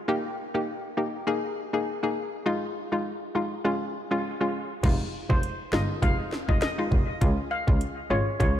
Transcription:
0.08 0.28 A#3 loud
0.08 0.28 D#4 medium
0.08 0.28 G4 loud
0.54 0.72 A#3 medium
0.54 0.72 D#4 medium
0.54 0.72 G4 medium
0.97 1.17 A#3 medium
0.97 1.17 D#4 medium
0.97 1.17 G4 medium
1.27 1.69 A#3 medium
1.27 1.70 D#4 medium
1.27 1.70 G#4 loud
1.73 1.91 A#3 medium
1.73 1.91 D#4 medium
1.73 1.91 G#4 medium
2.03 2.20 A#3 medium
2.03 2.20 D#4 medium
2.03 2.21 G#4 medium
2.46 2.66 G#3 medium
2.46 2.66 D#4 medium
2.46 2.66 F4 loud
2.92 3.09 G#3 medium
2.92 3.10 D#4 medium
2.92 3.10 F4 medium
3.35 3.55 G#3 medium
3.35 3.55 D#4 medium
3.35 3.55 F4 medium
3.64 4.07 G#3 medium
3.64 4.07 C#4 medium
3.64 4.07 F4 loud
4.11 4.28 G#3 medium
4.11 4.28 C#4 medium
4.11 4.29 F4 medium
4.41 4.58 G#3 medium
4.41 4.58 C#4 medium
4.41 4.58 F4 medium
4.83 4.92 F1 loud
4.83 5.03 G#3 loud
4.83 5.04 D#4 medium
4.83 5.04 F4 loud
4.83 kick loud
4.83 closed hi-hat medium
4.83 crash medium
5.30 5.38 F1 loud
5.30 5.47 G#3 medium
5.30 5.47 D#4 medium
5.30 5.47 F4 medium
5.30 5.40 C5 medium
5.30 kick loud
5.43 closed hi-hat medium
5.73 5.81 G1 medium
5.73 5.93 G#3 medium
5.73 5.93 D#4 medium
5.73 5.93 F4 medium
5.73 5.86 D#5 medium
5.73 snare loud
6.02 6.11 F1 loud
6.02 6.45 G#3 medium
6.02 6.45 D#4 medium
6.02 6.45 F4 loud
6.02 6.16 F5 medium
6.02 kick medium
6.02 closed hi-hat medium
6.32 snare medium
6.48 6.57 F1 medium
6.48 6.66 G#3 medium
6.48 6.66 D#4 medium
6.48 6.66 F4 medium
6.48 6.59 D#5 medium
6.48 kick medium
6.62 7.05 D#5 medium
6.62 cross-stick loud
6.62 snare loud
6.62 closed hi-hat medium
6.78 6.96 G#3 medium
6.78 6.96 D#4 medium
6.78 6.96 F4 medium
6.92 7.00 F1 loud
6.92 kick medium
7.21 7.29 C#2 loud
7.21 7.41 G#3 medium
7.21 7.41 C#4 medium
7.21 7.41 F4 loud
7.21 kick loud
7.21 closed hi-hat medium
7.51 7.64 F5 medium
7.67 7.76 C#2 medium
7.67 7.85 G#3 medium
7.67 7.85 C#4 medium
7.67 7.85 F4 medium
7.67 kick loud
7.81 closed hi-hat medium
8.10 8.19 G#1 medium
8.10 8.30 G#3 medium
8.10 8.30 C#4 medium
8.10 8.30 F4 medium
8.10 8.24 C#5 medium
8.40 8.48 C#2 loud
8.40 8.59 G#3 medium
8.40 8.59 C#4 medium
8.40 8.59 F4 loud
8.40 8.53 C#5 medium
8.40 kick medium
8.40 closed hi-hat medium

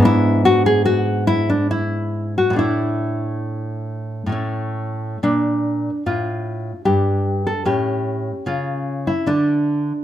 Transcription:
0.00 2.50 G#2 medium
0.00 2.52 B3 medium
0.00 1.48 D4 medium
0.05 0.43 E4 loud
0.45 0.65 F#4 loud
0.66 0.85 G#4 medium
0.85 1.25 F#4 medium
1.27 1.48 E4 medium
1.50 1.70 D4 medium
1.71 2.34 E4 medium
2.38 2.58 F#4 medium
2.50 4.25 A2 medium
2.50 4.28 A3 soft
2.56 4.30 D4 soft
2.56 4.75 E4 medium
4.26 5.16 A2 soft
4.26 5.17 A3 soft
4.32 5.19 C#4 soft
5.23 5.89 A#2 medium
5.23 6.03 D4 medium
6.06 6.71 A2 soft
6.06 6.84 F4 medium
6.85 7.50 G2 soft
6.85 7.62 D4 soft
6.85 7.44 G4 medium
7.47 7.66 A4 medium
7.65 8.31 A2 medium
7.65 9.23 C#4 soft
7.65 8.43 G4 medium
8.46 9.11 C#3 soft
8.46 9.05 F4 medium
9.07 9.28 E4 medium
9.27 9.91 D3 soft
9.27 10.03 D4 medium

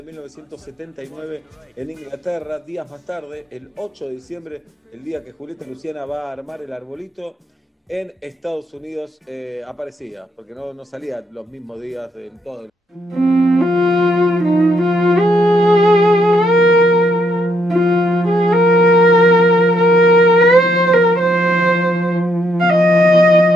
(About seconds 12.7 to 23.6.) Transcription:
12.94 16.83 F3 soft
13.13 13.62 C4 medium
13.61 14.43 F4 medium
14.43 14.79 D#4 medium
14.82 15.20 F4 medium
15.19 16.35 G#4 medium
16.33 17.36 A#4 medium
16.83 20.71 F3 medium
17.70 18.27 F4 medium
18.28 18.54 G#4 medium
18.52 19.76 A#4 medium
19.77 20.42 A#4 medium
20.40 20.95 C5 medium
20.71 23.56 F3 medium
20.93 21.18 A#4 medium
21.19 22.12 C5 medium
22.60 22.71 F5 medium
22.70 23.56 D#5 medium

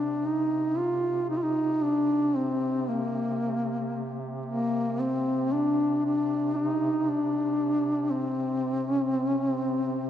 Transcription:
0.00 10.10 C3 soft
0.00 0.28 D4 medium
0.26 0.79 D#4 medium
0.77 1.29 F4 medium
1.30 1.38 D#4 medium
1.37 1.44 F4 medium
1.43 1.84 D#4 medium
1.83 2.37 D4 loud
2.36 2.90 C4 medium
2.88 4.21 A#3 medium
4.46 5.02 A#3 medium
5.00 5.54 C4 medium
5.52 6.05 D4 medium
6.05 6.58 D4 medium
6.56 7.11 D#4 medium
7.09 8.12 D4 medium
8.10 8.85 C4 medium
8.85 9.06 C#4 medium
9.06 9.28 C4 medium
9.28 9.48 C#4 medium
9.48 10.10 C4 medium

